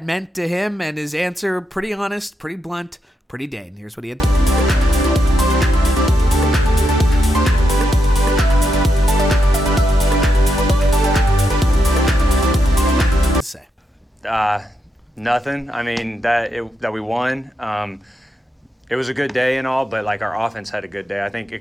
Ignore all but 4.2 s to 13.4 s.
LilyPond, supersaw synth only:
\new Staff \with { instrumentName = "Supersaw synth" } { \time 4/4 \key g \major \tempo 4 = 130 <c' d' e' g' d''>8 <c' d' e' g' d''>8. <c' d' e' g' d''>8 <c' d' e' g' d''>16 <c' d' e' g' d''>8 <c' d' e' g' c''>8. <c' d' e' g' e''>16 r16 <c' d' e' g' d''>16 | <d' g' a'>8 <d' g' a'>8. <d' g' a'>8 <d' g' a'>16 <d' g' a'>8 r16 <d' g' c''>16 <d' g' b'>8 <d' g' b'>8 | <d' g' b'>8 <d' g' b'>8. <d' g' b'>8 <d' g' b'>16 <d' g' b'>8 <d' g' a'>8. <d' g' d''>16 r16 <d' g' b'>16 | <d' g' b'>8 <d' g' b'>8. <d' g' b'>8 <d' g' b'>16 <d' g' b'>8 <d' g' a'>8. <d' g' d''>16 r16 <d' g' b'>16 |
<c' d' e' g' d''>8 <c' d' e' g' d''>8. <c' d' e' g' d''>8 <c' d' e' g' d''>16 <c' d' e' g' d''>8 <c' d' e' g' c''>8. <c' d' e' g' e''>16 r16 <c' d' e' g' d''>16 | }